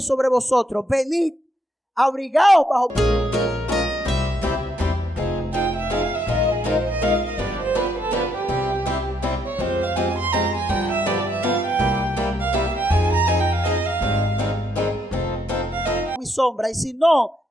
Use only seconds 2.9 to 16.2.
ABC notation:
X:1
M:3/4
L:1/16
Q:"Swing" 1/4=163
K:Fm
V:1 name="Violin"
z12 | z12 | z4 g2 =e2 f2 e2 | e2 A2 c2 e2 f2 e2 |
=d2 c2 =B2 =A2 B2 G2- | G8 z2 d2 | c2 f2 a2 c'2 b2 a2 | g2 =e2 =d2 e2 f2 g2- |
g4 z2 f2 =e2 g2 | a2 b2 (3a2 g2 f2 e2 f2- | f4 z8 | z6 f2 e2 g2 |]
V:2 name="Steel-string acoustic guitar"
A4 B4 e4 | =e8 z4 | z12 | z12 |
z12 | z12 | z12 | z12 |
z12 | z12 | z12 | z12 |]
V:3 name="Steel-string acoustic guitar"
[F,A,DFB]2 z2 [F,A,DFB] z3 [F,A,DFB] z3 | [C,G,C=EG]2 z2 [C,G,CEG] z3 [C,G,CEG] z3 | [F,CEA]2 z2 [F,CEA] z3 [F,CEA] z3 | [E,A,EFB]2 z2 [E,A,EFB] z3 [E,A,EFB] z3 |
[=D,F,=B,=DG]2 z2 [D,F,B,DG] z3 [D,F,B,DG] z3 | [C,G,C=EG]2 z2 [C,G,CEG] z3 [C,G,CEG] z3 | [F,A,CG]2 z2 [F,A,CG] z3 [F,A,CG] z3 | [=D,F,=B,=DG]2 z2 [D,F,B,DG] z3 [D,F,B,DG] z3 |
[C,G,B,=EG]2 z2 [C,G,B,EG] z3 [C,G,B,EG] z3 | [F,CEA]2 z2 [F,CEA] z3 [F,CEA] z3 | [E,G,CEA]2 z2 [E,G,CEA] z3 [E,G,CEA] z3 | [F,CE=A]2 z2 [F,CEA] z3 [F,CEA] z3 |]
V:4 name="Steel-string acoustic guitar"
[F,A,DFB]2 z2 [F,A,DFB] z3 [F,A,DFB] z3 | [C,G,C=EG]2 z2 [C,G,CEG] z3 [C,G,CEG] z3 | [F,CEA]2 z2 [F,CEA] z3 [F,CEA] z3 | [E,A,EFB]2 z2 [E,A,EFB] z3 [E,A,EFB] z3 |
[=D,F,=B,=DG]2 z2 [D,F,B,DG] z3 [D,F,B,DG] z3 | [C,G,C=EG]2 z2 [C,G,CEG] z3 [C,G,CEG] z3 | [F,A,CG]2 z2 [F,A,CG] z3 [F,A,CG] z3 | [=D,F,=B,=DG]2 z2 [D,F,B,DG] z3 [D,F,B,DG] z3 |
[C,G,B,=EG]2 z2 [C,G,B,EG] z3 [C,G,B,EG] z3 | [F,CEA]2 z2 [F,CEA] z3 [F,CEA] z3 | [E,G,CEA]2 z2 [E,G,CEA] z3 [E,G,CEA] z3 | [F,CE=A]2 z2 [F,CEA] z3 [F,CEA] z3 |]
V:5 name="Upright bass" clef=bass
B,,,12 | C,,4 D,,4 =E,,4 | F,,,12 | B,,,12 |
G,,,12 | C,,12 | F,,12 | G,,12 |
C,,12 | F,,12 | A,,,12 | F,,,12 |]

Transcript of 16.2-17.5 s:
mi sombra, y si no,